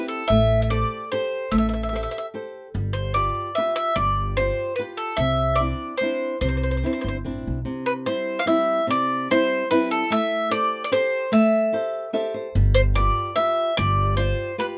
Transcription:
Already playing: C4 E4 G4
0.08 A4
0.28 A1 A3 E5
0.62 E5
0.70 G4 A4 C5 D5
1.12 G4 A4 C5
1.51 A1 A3 E5
1.58 E5
1.69 E5
1.73 E5
1.83 E5
1.89 G4 A4 E5
1.93 C5 E5
2.03 E5
2.11 E5
2.18 E5
2.34 G4 A4 C5
2.74 G1 G3
2.93 C5
3.14 F4 G4 B4 D5
3.55 F4 G4 B4 E5
3.76 E5
3.96 G1 G3 D5
4.37 F4 G4 C5 D5
4.76 F4 G4 B4
4.97 A4
5.17 C2 C3 E5
5.55 C4 D5
5.60 D4 E4
5.97 C4 C5
6.02 D4 E4
6.41 C2 C3 C5
6.49 C5
6.57 C5
6.63 C5
6.71 C5
6.77 C5
6.83 C4 D4 E4 C5
6.93 C5
7.01 G1 C5
7.08 C5
7.24 A1 C4 D4 E4
7.47 B1
7.65 C3
7.86 B4
8.06 G3 C4 E4 C5
8.39 F5
8.46 G3 C4 E4 E5
8.87 C3 D5
9.30 G3 C4 E4 C5
9.70 G3 C4 E4 B4
9.91 A4
10.10 A3 E5
10.51 G4 A4 C5 D5
10.84 D5
10.91 G4 A4 C5
11.32 A3 E5
11.73 G4 A4 C5
12.13 G4 A4 C5 E5
12.34 C5
12.55 G1 G3
12.75 C5
12.95 F4 G4 B4 D5
13.36 F4 G4 B4 E5
13.77 G1 G3 D5
14.17 F4 G4 C5 D5
14.58 F4 G4 B4

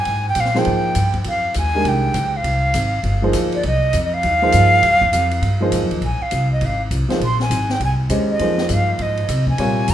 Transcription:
0.00 G#5
0.05 G#2, ride
0.29 G5
0.35 A#2, hi-hat pedal, ride
0.40 F5
0.45 snare
0.55 F3 A#3 D#4 G#4 C5, snare
0.59 G5
0.65 G#2, ride
0.95 G2, hi-hat pedal, ride
1.14 kick, ride
1.24 F2, ride
1.28 F5
1.54 D#2 G#5, hi-hat pedal, ride
1.74 D#3 G#3 D4 G4 A#4
1.84 C2, ride
1.88 G5
2.14 C#2, hi-hat pedal, ride
2.37 F5
2.44 C2, ride
2.74 G#1, hi-hat pedal, ride
3.03 G1, ride
3.22 F3 A#3 D#4 G#4 C5
3.33 D2, hi-hat pedal, ride
3.52 D5, ride
3.63 C2 D#5, ride
3.93 F2, hi-hat pedal, ride
4.04 D#5
4.14 F5
4.23 D#2, ride
4.42 F3 A#3 D#4 G#4 C5
4.52 G2, hi-hat pedal, ride
4.83 G#2, ride
4.93 F2
5.01 D#2, kick
5.13 F2, hi-hat pedal, ride
5.31 ride
5.42 G2, ride
5.60 F3 A#3 D#4 G#4 C5
5.72 G#2, hi-hat pedal, ride
5.82 F2
5.91 D#2, ride
6.01 A#1 G#5, ride
6.21 F5, muted upright bass stroke
6.31 C2, hi-hat pedal, ride
6.52 D#5
6.61 G#1, ride
6.65 F5
6.91 C2, hi-hat pedal, ride
7.09 F3 A#3 D#4 G#4 C5, snare, ride
7.20 A#1, ride
7.25 C6
7.40 G#5, snare
7.50 G#1, hi-hat pedal, ride
7.69 G5, snare
7.80 C2, ride
7.85 G#5
8.09 D#2 G#3 C#4 G4 C5 D#5, hi-hat pedal, ride
8.31 D#5
8.39 F2 F3 A#3 D#4 G#4 C5, ride
8.58 snare
8.69 G2, hi-hat pedal, ride
8.73 F5
8.99 G#2 D#5, ride
9.17 ride
9.29 C3, hi-hat pedal, ride
9.47 G#5, kick
9.58 A#2 C3 G3 F4 A#4 C#5, ride
9.88 F2, hi-hat pedal, ride

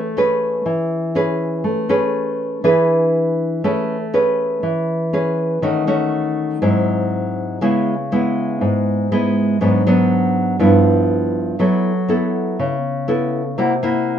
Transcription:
Already playing: A3
0.17 C#4 G#4 B4
0.66 E3
1.15 C#4 G#4 B4
1.64 A3
1.89 C#4 G#4 B4
2.64 E3 D4 G#4 B4
3.64 A3 C#4 G#4 B4
4.14 C#4 G#4 B4
4.63 E3
5.13 C#4 G#4 B4
5.62 D#3 A3 C#4 F#4
5.87 A3 C#4 F#4
6.62 G#2 F#3 C4 E4
7.61 C#3 G#3 B3 E4
8.12 G#3 B3 E4
8.61 G#2
9.12 G#3 B3 E4
9.61 G#2 F#3 B3 D4
9.87 F#3 B3 D4
10.59 G2 F3 B3 E4
11.59 F#3 B3 E4 A4
12.09 B3 E4 A4
12.59 C#3
13.08 B3 E4 A4
13.58 C3 A#3 E4 F#4
13.83 A#3 E4 F#4

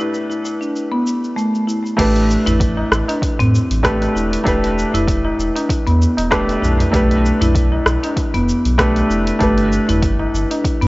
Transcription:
Already playing: A3 D4 G4 B4
0.00 E4, shaker
0.14 shaker
0.30 E4, shaker
0.45 shaker
0.61 D4, shaker
0.76 shaker
0.92 B3
1.07 shaker
1.24 shaker
1.36 A3, shaker
1.55 shaker
1.67 E4, shaker
1.86 shaker
1.97 A1 A3 D4 G4 B4, kick, open hi-hat, crash, shaker
2.16 open hi-hat, tabla tin
2.30 shaker
2.46 A1 E4, open hi-hat, tabla ge, shaker
2.60 kick, open hi-hat, shaker
2.77 E4, tabla na
2.91 A1, cross-stick, shaker
3.08 D4, open hi-hat, tabla na, tabla tin, shaker
3.22 kick, open hi-hat, shaker
3.39 A2 C4, open hi-hat, tabla ge
3.55 shaker
3.71 A1, open hi-hat, shaker
3.83 A3 D4 G4 B4, kick, cross-stick, open hi-hat, shaker
4.01 open hi-hat, tabla na, shaker
4.15 E1 E4, shaker
4.33 open hi-hat, shaker
4.44 E1 A3 D4 G4, kick, open hi-hat, shaker
4.48 B4
4.63 open hi-hat, tabla tin
4.78 shaker
4.94 E1 E4, open hi-hat, tabla ge, shaker
5.08 kick, open hi-hat, shaker
5.25 E4, tabla na
5.39 E1, shaker
5.56 D4, open hi-hat, tabla na, tabla tin, shaker
5.70 kick, open hi-hat, shaker
5.87 E2 B3, open hi-hat
6.02 shaker
6.17 E1, open hi-hat, tabla na, shaker
6.31 A3 D4 G4 B4, kick, cross-stick, open hi-hat, shaker
6.49 open hi-hat, tabla na, shaker
6.62 B1 E4, tabla ge, shaker
6.79 open hi-hat, tabla na, tabla tin, tabla ge, shaker
6.91 B1 A3 D4 G4 B4, kick, open hi-hat, shaker
7.10 open hi-hat, tabla tin
7.25 shaker
7.41 B1 E4, open hi-hat, tabla ge, shaker
7.55 kick, open hi-hat, shaker
7.72 E4, tabla na
7.86 B1, cross-stick, shaker
8.03 D4, open hi-hat, tabla na, tabla tin, shaker
8.17 kick, open hi-hat, shaker
8.34 F1 B3, open hi-hat, tabla ge
8.49 shaker
8.65 B1, open hi-hat, shaker
8.78 A3 D4 G4 B4, kick, cross-stick, open hi-hat, shaker
8.96 open hi-hat, tabla na, shaker
9.10 F1 E4, shaker
9.27 open hi-hat, shaker
9.39 G1 A3 D4 G4 B4, kick, open hi-hat, shaker
9.58 open hi-hat, tabla tin
9.72 shaker
9.89 G1 E4, open hi-hat, tabla ge, shaker
10.02 kick, open hi-hat, shaker
10.19 E4, tabla na
10.34 G1, shaker
10.51 D4, open hi-hat, tabla na, tabla tin, shaker
10.64 kick, open hi-hat, shaker
10.81 G2 B3, open hi-hat

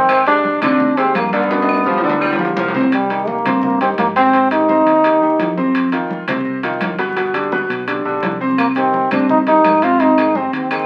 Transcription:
Already playing: G#1 D#3 C4 D#4 D#5
0.09 C3, high conga, high timbale, claves
0.27 G#3 D4 G4 G#4, high conga, high timbale
0.44 high conga, low timbale
0.62 D#2 C3 D3 C4 D4 D5, high conga, low conga, high timbale, claves
0.80 high conga, low conga
0.97 C3 G#3 C4 G4 G#4, high conga, high timbale
1.15 G2 A#3, high conga, high timbale, low timbale, claves
1.33 D3 D#3 B3 D4 D5, high conga, high timbale
1.51 B2 D4 D5, high conga, high timbale
1.62 high timbale
1.69 high conga, claves
1.74 high timbale
1.86 F3 F4 G4, high conga
1.98 low timbale
2.03 D2 D3 D4 D5, high conga
2.10 low timbale
2.21 G3, high conga, low timbale, claves
2.33 low timbale
2.39 D2 F3 F4 G4, high conga
2.45 low timbale
2.57 C2 F3, high conga, low timbale
2.68 low timbale
2.74 C3 C4 C5, low conga
2.81 low timbale
2.92 G3, high conga, high timbale
3.10 D#3 D#4 G4, high conga, high timbale
3.27 A#3, high conga, low timbale
3.45 G2 C3 C4 C5, high conga, low conga, high timbale
3.63 A#3, high conga, low conga
3.81 D#3 C4 D#4 G4, high conga, high timbale
3.98 G#2 A#3, high conga, high timbale, low timbale
4.16 C3 C4 C5, high conga, high timbale
4.33 C3 C4 C5, high conga, high timbale
4.51 D#3 D#4 G4, high conga, high timbale
4.68 C3 C4 C5, high conga, low timbale
4.86 D#2, high conga, high timbale
5.04 D#3 D#4 G4, high conga, high timbale
5.21 D#2 D#3 D#4 G4, high conga
5.39 F2, high conga, high timbale, low timbale
5.57 C3 C4 C5, high conga
5.75 high timbale
5.92 D#3 D#4 F4, high conga, high timbale
6.10 high conga, low timbale
6.28 C2 C3 C4 C5, high conga, low conga, high timbale
6.46 high conga
6.63 D#3 D#4 F4, high conga, high timbale
6.81 G1, high conga, high timbale, low timbale
6.98 B2 B3 B4, high conga, high timbale
7.16 B2 B3 B4, high conga, high timbale
7.34 D3 D4 G4, high conga, high timbale
7.52 B2 B3 B4, high conga, low timbale
7.69 B1, high conga, high timbale
7.87 D3 D4 G4, high conga, high timbale
8.05 B1 D3 D4 G4, high conga
8.22 C2, high conga, high timbale, low timbale
8.40 C3 C4 C5
8.58 A#3, high conga, high timbale, claves
8.76 D#3 C4 D#4 G4, high conga, high timbale
8.93 high conga, low timbale
9.11 G2 C3 C4 D4 C5, high conga, low conga, high timbale, claves
9.29 D#4, high conga, low conga
9.47 D#3 D#4 G4, high conga, high timbale
9.64 G#2, high conga, high timbale, low timbale, claves
9.82 C3 C4 F4 C5, high timbale
10.00 C3 C4 D#4 C5, high conga, high timbale
10.18 D#3 D#4 G#4, high conga, high timbale, claves
10.35 C3 C4 C5, high conga, low timbale
10.53 D#2 C4, high conga, high timbale
10.71 D#3 D#4 G#4, high conga, high timbale, claves

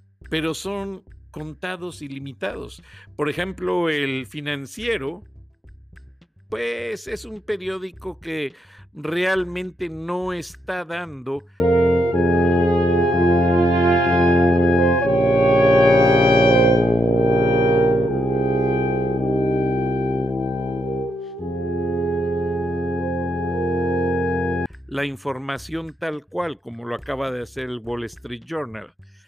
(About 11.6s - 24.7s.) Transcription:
Already playing: F2 A#4
11.60 C3 F4 F5
12.12 F2 C3 F4 G#4 G#5
12.64 C3 F4 G#5
13.13 F2 F4
13.60 C3 F4 G#5
14.06 F2
14.52 C3 F4 G#4
14.56 G#5
14.77 C5
15.02 A#1 C#3 G4 C#5 G5
16.51 C5
16.77 G#4
17.02 C#3 G4 A#4 G5
18.08 C2 C3 F4 G#4 G5
19.17 C3 D#4 G4 G5
19.74 F4
20.26 C3 E4 G5
20.54 G#4
20.82 G4 A#4
21.10 G4
21.39 F2 C3 F4 G#4 G#5
23.00 C5
23.26 G#4
23.50 A#4
24.55 G#4

